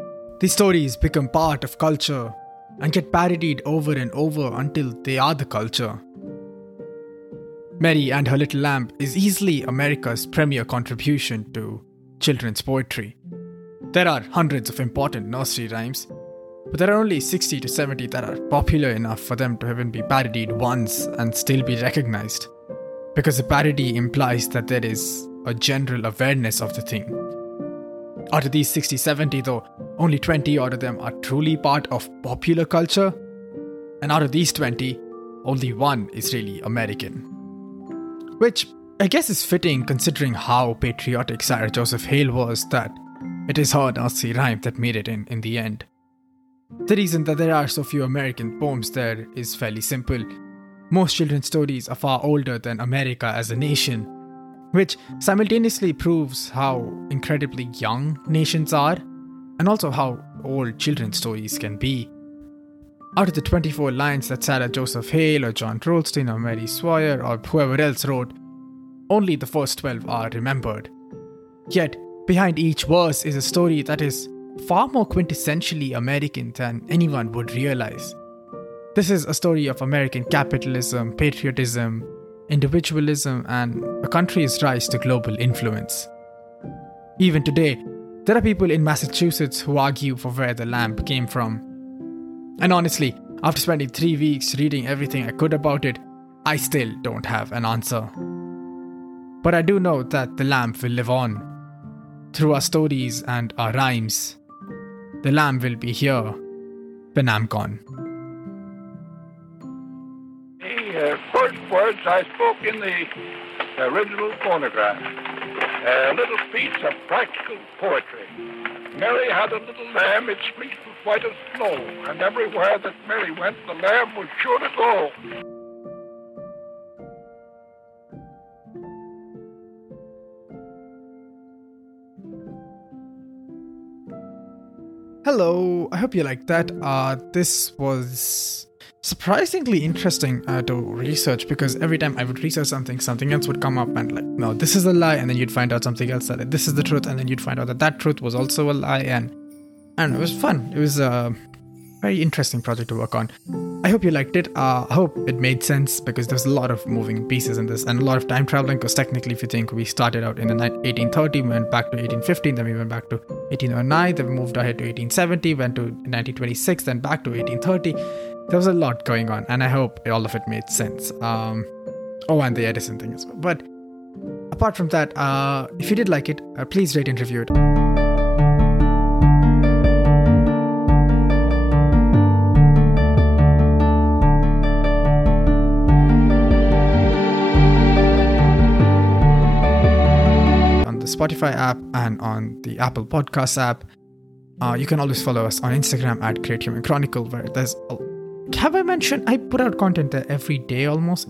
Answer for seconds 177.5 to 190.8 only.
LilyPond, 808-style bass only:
\new Staff \with { instrumentName = "808-style bass" } { \clef bass \time 4/4 \key g \minor \tempo 4 = 144 d,,2~ d,,8 d,,8 d,,4 | g,,4. g,,4 g,16 g,,16 r4 | g,,4~ g,,16 bes,,4~ bes,,16 g,,8 g,4 | d,,4 d,8 d,2~ d,8 |
d,,2~ d,,8 d,,8 d,,4 | g,,4. g,,4 g,16 g,,16 r4 | g,,4~ g,,16 bes,,4~ bes,,16 g,,8 g,4 | d,,4 d,8 d,2~ d,8 | }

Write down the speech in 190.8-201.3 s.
on the Spotify app and on the Apple Podcast app. Uh, you can always follow us on Instagram at Great Human Chronicle, where there's. A, have I mentioned I put out content there every day almost?